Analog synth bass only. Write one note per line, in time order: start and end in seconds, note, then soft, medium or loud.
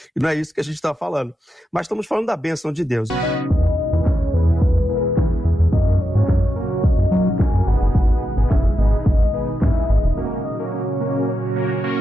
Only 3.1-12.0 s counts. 3.50 3.68 E2 loud
3.93 4.01 E2 loud
4.06 4.24 D#2 medium
4.34 4.51 E2 medium
4.61 4.79 E2 medium
5.17 5.26 E3 loud
5.45 5.54 E2 medium
5.60 5.68 E2 loud
5.72 5.99 F#2 loud
6.15 6.23 G#2 medium
6.28 6.46 F#2 medium
6.98 7.07 F#2 loud
7.11 7.29 F#3 loud
7.54 7.62 F#2 medium
7.67 7.76 G#1 loud
7.82 7.90 F#1 loud
7.95 8.12 G#1 loud
8.37 8.46 G#1 medium
8.51 8.68 F#1 medium
8.78 8.96 G#1 medium
9.06 9.24 G#1 loud
9.62 9.71 G#2 loud
9.89 9.99 G#1 loud
10.04 10.12 E1 medium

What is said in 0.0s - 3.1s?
E não é isso que a gente está falando. Mas estamos falando da bênção de Deus.